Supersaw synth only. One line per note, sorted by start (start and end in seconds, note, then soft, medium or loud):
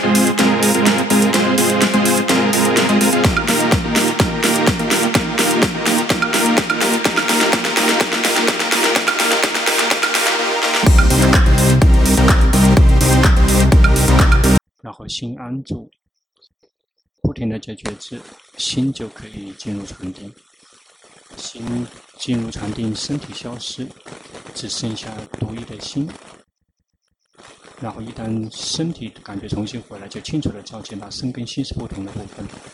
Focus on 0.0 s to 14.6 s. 0.03 0.30 G#3 medium
0.03 0.30 C4 medium
0.03 0.30 F4 medium
0.03 0.30 G#4 medium
0.03 0.30 C5 loud
0.39 0.72 G#3 medium
0.39 0.72 C4 medium
0.39 0.72 F4 medium
0.39 0.72 G#4 medium
0.39 0.72 A#4 loud
0.74 1.01 G#3 medium
0.74 1.01 C4 medium
0.74 1.01 F4 medium
0.74 1.01 G#4 medium
0.74 1.01 A#4 medium
1.10 1.30 G#3 medium
1.10 1.30 C4 medium
1.10 1.30 F4 medium
1.10 1.30 G#4 medium
1.10 1.30 A#4 loud
1.34 1.55 G#3 medium
1.34 1.55 C4 medium
1.34 1.55 F4 medium
1.34 1.55 G#4 medium
1.34 1.55 C5 medium
1.58 1.85 G#3 medium
1.58 1.85 C4 medium
1.58 1.85 F4 medium
1.58 1.85 G#4 medium
1.58 1.85 C5 medium
1.94 2.20 G#3 medium
1.94 2.20 C4 medium
1.94 2.20 F4 medium
1.94 2.20 G#4 medium
1.94 2.20 C5 loud
2.29 2.51 G#3 medium
2.29 2.51 C4 medium
2.29 2.51 F4 medium
2.29 2.51 G#4 medium
2.29 2.51 A#4 loud
2.53 2.86 G#3 medium
2.53 2.86 C4 medium
2.53 2.86 F4 medium
2.53 2.86 G#4 medium
2.53 2.86 A#4 medium
2.89 2.98 G#3 medium
2.89 2.98 C4 medium
2.89 2.98 F4 medium
2.89 2.98 G#4 medium
2.89 2.98 D#5 loud
3.01 3.10 G#3 medium
3.01 3.10 C4 medium
3.01 3.10 F4 medium
3.01 3.10 G#4 medium
3.01 3.10 A#4 medium
3.13 3.23 G#3 medium
3.13 3.23 C4 medium
3.13 3.23 F4 medium
3.13 3.23 G#4 medium
3.13 3.23 F5 loud
3.24 3.45 A#3 medium
3.24 3.45 F4 medium
3.24 3.45 G4 medium
3.48 3.75 A#3 medium
3.48 3.75 D#4 medium
3.48 3.75 F4 medium
3.48 3.75 G4 medium
3.48 3.75 A#4 medium
3.84 4.11 A#3 medium
3.84 4.11 D#4 medium
3.84 4.11 F4 medium
3.84 4.11 G4 medium
3.84 4.11 A#4 medium
4.20 4.41 A#3 medium
4.20 4.41 D#4 medium
4.20 4.41 F4 medium
4.20 4.41 G4 medium
4.20 4.41 A#4 medium
4.44 4.70 A#3 medium
4.44 4.70 D#4 medium
4.44 4.70 F4 medium
4.44 4.70 G4 medium
4.44 4.70 A#4 medium
4.79 5.06 A#3 medium
4.79 5.06 D#4 medium
4.79 5.06 F4 medium
4.79 5.06 G4 medium
4.79 5.06 A#4 medium
5.15 5.36 A#3 medium
5.15 5.36 D#4 medium
5.15 5.36 F4 medium
5.15 5.36 G4 medium
5.15 5.36 A#4 medium
5.39 5.66 A#3 medium
5.39 5.66 D#4 medium
5.39 5.66 F4 medium
5.39 5.66 G4 medium
5.39 5.66 A#4 medium
5.74 6.01 A#3 medium
5.74 6.01 D#4 medium
5.74 6.01 F4 medium
5.74 6.01 G4 medium
5.74 6.01 A#4 medium
6.10 6.31 A#3 medium
6.10 6.31 D#4 medium
6.10 6.31 F4 medium
6.10 6.31 G4 medium
6.10 6.31 A#4 medium
6.34 6.61 A#3 medium
6.34 6.61 D#4 medium
6.34 6.61 F4 medium
6.34 6.61 G4 medium
6.34 6.61 A#4 loud
6.70 6.97 A#3 medium
6.70 6.97 D#4 medium
6.70 6.97 F4 medium
6.70 6.97 G4 medium
6.70 6.97 A#4 loud
7.05 7.26 A#3 medium
7.05 7.26 D#4 medium
7.05 7.26 F4 medium
7.05 7.26 G4 medium
7.05 7.26 A#4 medium
7.29 7.51 A#3 medium
7.29 7.51 D#4 medium
7.29 7.51 F4 medium
7.29 7.51 G4 medium
7.29 7.51 A#4 loud
7.53 7.74 A#3 medium
7.53 7.74 F4 medium
7.77 7.99 A#3 medium
7.77 7.99 D#4 medium
7.77 7.99 F4 medium
7.77 7.99 G4 medium
7.77 7.99 A#4 loud
8.01 8.22 A#3 medium
8.01 8.22 D#4 medium
8.01 8.22 F4 medium
8.01 8.22 G4 medium
8.01 8.22 A#4 medium
8.24 8.46 A#3 medium
8.24 8.46 D#4 medium
8.24 8.46 F4 medium
8.24 8.46 G4 medium
8.24 8.46 A#4 loud
8.48 8.69 A#3 medium
8.48 8.69 D#4 medium
8.48 8.69 F4 medium
8.48 8.69 G4 medium
8.48 8.69 A#4 medium
8.72 8.94 A#3 medium
8.72 8.94 D#4 medium
8.72 8.94 F4 medium
8.72 8.94 G4 medium
8.72 8.94 A#4 loud
8.96 9.17 A#3 medium
8.96 9.17 D#4 medium
9.20 9.41 A#3 medium
9.20 9.41 D#4 medium
9.20 9.41 F4 medium
9.20 9.41 G4 medium
9.20 9.41 A#4 medium
9.43 9.64 A#3 medium
9.43 9.64 D#4 medium
9.43 9.64 F4 medium
9.43 9.64 G4 medium
9.67 9.88 A#3 medium
9.67 9.88 D#4 medium
9.67 9.88 F4 medium
9.67 9.88 G4 medium
9.67 9.88 A#4 medium
9.91 10.12 D#4 medium
9.91 10.12 F4 medium
9.91 10.12 G4 medium
10.15 10.36 A#3 medium
10.15 10.36 D#4 medium
10.15 10.36 F4 medium
10.15 10.36 G4 medium
10.15 10.36 A#4 medium
10.39 10.60 A#3 medium
10.39 10.60 D#4 medium
10.39 10.60 F4 medium
10.39 10.60 G4 medium
10.39 10.60 A#4 medium
10.62 10.83 A#3 medium
10.62 10.84 D#4 medium
10.62 10.83 F4 medium
10.62 10.83 G4 medium
10.62 10.83 A#4 medium
10.86 11.07 G3 medium
10.86 11.07 C4 medium
10.86 11.07 D#4 medium
10.86 11.07 G4 medium
11.10 11.37 G3 medium
11.10 11.37 C4 medium
11.10 11.37 D#4 medium
11.10 11.37 G4 medium
11.10 11.37 C5 loud
11.46 11.73 G3 medium
11.46 11.73 C4 medium
11.46 11.73 D#4 medium
11.46 11.73 G4 medium
11.46 11.73 C5 loud
11.82 12.14 G3 loud
11.82 12.14 C4 medium
11.82 12.14 D#4 medium
11.82 12.14 G4 medium
11.82 12.14 A#4 loud
12.17 12.44 G3 medium
12.17 12.44 C4 medium
12.17 12.44 D#4 medium
12.17 12.44 G4 medium
12.17 12.44 A#4 medium
12.53 12.73 G3 medium
12.53 12.73 C4 medium
12.53 12.73 D#4 medium
12.53 12.73 G4 medium
12.53 12.73 A#4 loud
13.01 13.28 G3 medium
13.01 13.28 C4 medium
13.01 13.28 D#4 medium
13.01 13.28 G4 medium
13.01 13.28 C5 loud
13.36 13.63 G3 medium
13.36 13.63 C4 medium
13.36 13.63 D#4 medium
13.36 13.63 G4 medium
13.36 13.63 C5 medium
13.72 14.05 G3 loud
13.72 14.05 C4 medium
13.72 14.05 D#4 medium
13.72 14.05 G4 medium
13.72 14.05 A#4 loud
14.08 14.35 G3 medium
14.08 14.35 C4 medium
14.08 14.35 D#4 medium
14.08 14.35 G4 medium
14.08 14.35 A#4 medium
14.43 14.58 G3 loud
14.43 14.58 C4 medium
14.43 14.58 D#4 medium
14.43 14.58 G4 medium
14.43 14.58 A#4 loud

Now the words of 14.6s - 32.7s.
然后心安住，不停的在觉知，心就可以进入禅定。心进入禅定，身体消失，只剩下独一的心。然后一旦身体感觉重新回来，就清楚地照见到身跟心是不同的部分，